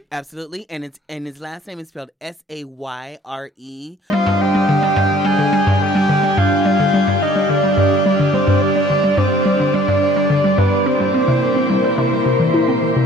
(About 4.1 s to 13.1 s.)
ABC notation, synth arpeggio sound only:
X:1
M:4/4
L:1/16
Q:1/4=107
K:Gphr
V:1 name="Synth arpeggio sound" clef=bass
G, G,, z G, D, G, G,, z G, D, G, G,, z G, D, G, | G,, z G, D, G, G,, z G, D, G, G,, z G, D, G, G,, | z G, D, G, G,, z G, D, G, G,, z G, D, G, G,, z | C G, C C, z C G, C C, z C, =E, =E C z C, |]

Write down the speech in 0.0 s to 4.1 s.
Absolutely. And it's and his last name is spelled S A Y R E.